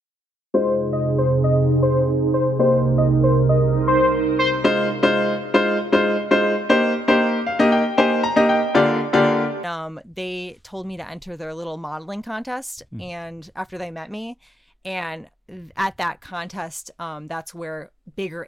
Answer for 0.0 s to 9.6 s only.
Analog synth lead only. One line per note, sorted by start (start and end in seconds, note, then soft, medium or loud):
0.54 0.72 C5 loud
0.93 1.02 D#5 medium
1.18 1.27 C5 medium
1.44 1.53 D#5 medium
1.82 2.00 C5 medium
2.34 2.43 C5 medium
2.59 2.77 C5 loud
2.98 3.07 D#5 medium
3.23 3.33 C5 medium
3.49 3.58 D#5 medium
3.88 4.06 C5 medium
4.39 4.48 C5 medium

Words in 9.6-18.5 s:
um, they told me to enter their little modeling contest. And after they met me, and at that contest, um, that's where bigger